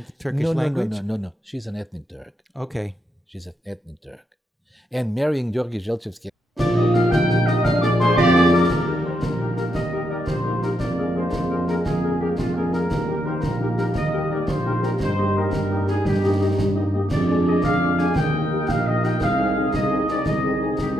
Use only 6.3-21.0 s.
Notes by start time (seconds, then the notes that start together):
6.58 A#1 D#3 A#3 F4 D5 D6, concert bass drum, snare, crash
6.76 A#3 D#4 G4 D#5 D#6
6.94 A#3 D#4 G4 F5 F6, snare
7.10 A#1 D#4 G5 G6, concert bass drum, snare
7.30 A#3 D#4 G4, snare
7.46 A#3 D#4 G4 D#5 D#6, snare
7.63 A#1 F3 G#3 D4 F5 F6, concert bass drum, snare
7.81 A#3 F4 G#4 D5 D6, snare
8.00 A#3 F4 G#4 C5 C6, snare
8.16 F2 F4 G4 D5 D6, concert bass drum, snare
8.34 A#3 F4 G#4
8.52 A#3 F4 G#4 A#4
8.69 D#2 G3 A#3, concert bass drum, snare, crash
8.86 A#3 D#4 G4 A#4
9.04 A#3 D#4 G4 A#4 C5
9.22 A#1 A#4, concert bass drum, snare
9.39 A#3 D#4 G4 A#4
9.56 A#3 D#4 G4 A#4, snare
9.74 D#2 D#5, concert bass drum, snare
9.92 A#3 D#4 G4 A#4
10.09 A#3 D#4 G4 A#4 D5
10.26 A#1 C5, concert bass drum, snare
10.44 A#3 D#4 G4 A#4
10.62 A#3 D#4 G4 A#4, snare
10.79 F2 G#3 A#3 D5, concert bass drum, snare
10.97 A#3 D4 G#4 A#4
11.15 A#3 D4 G#4 A#4 C5
11.32 F2, concert bass drum, snare
11.50 A#3 D4 G#4 A#4
11.67 A#3 D4 G#4 A#4, snare
11.85 F2 G#4, concert bass drum, snare
12.04 A#3 D4 G#4 A#4
12.20 A#3 D4 G4 G#4 A#4
12.38 F2 F4, concert bass drum, snare
12.55 A#3 D4 G#4 A#4
12.72 A#3 D4 G#4 A#4, snare
12.91 D#2 G3 A#3, concert bass drum, snare, crash
13.08 A#3 D#4 G4 A#4
13.25 A#3 D#4 G4 A#4 C5
13.41 A#1 A#4, concert bass drum, snare
13.60 A#3 D#4 G4 A#4
13.78 A#3 D#4 G4 A#4, snare
13.95 D#2 D#5, concert bass drum, snare
14.13 A#3 D#4 G4 A#4
14.30 A#3 D#4 G4 A#4 D5
14.47 A#1 C5, concert bass drum, snare
14.65 A#3 D#4 G4 A#4
14.82 A#3 D#4 G4 A#4, snare
15.00 G2 G3 D#4 C5, concert bass drum, snare
15.18 A#3 D#4 G4 D#5
15.35 A#3 D#4 G4 A#4 D#5
15.53 G2, concert bass drum, snare
15.70 A#3 D#4 G4 D#5
15.88 A#3 D#4 G4 G#4 D#5, snare
16.05 G2 G4, concert bass drum, snare
16.23 A#3 D#4 G4 D#5
16.40 A#3 D#4 G4 D#5
16.58 G2, concert bass drum, snare
16.76 A#3 D#4 G4 D#5
16.94 A#3 D#4 G4 D#5
17.11 F2 G#3 D4 G#4 D5, concert bass drum, snare, crash
17.28 G#3 D4 G#4 D5
17.46 G#3 D4 G#4 D#5
17.63 F2 F5, concert bass drum, snare
17.82 G#3 D4 G#4
17.98 G#3 D4 G#4 G#5, snare
18.15 D#2 A#3 D#4 A#4 D#5 G5, concert bass drum, snare
18.35 A#3 D#4 G4
18.52 A#3 D#4 G4
18.68 A#1 F5, concert bass drum, snare
18.87 A#3 D#4 G4 D#5
19.04 A#3 D#4 G4 G5, snare
19.20 C2 G#3 D#4 G#4 D#5 F5, concert bass drum, snare
19.39 C4 D#4 G#4
19.57 C4 D#4 G#4
19.73 C2 D#5, concert bass drum, snare
19.91 C4 D#4 G#4
20.08 C4 D#4 G#4 D5, snare
20.26 C2 D#5, concert bass drum, snare
20.44 C4 D#4 G#4
20.61 C4 D#4 G#4
20.78 C2 G4, concert bass drum, snare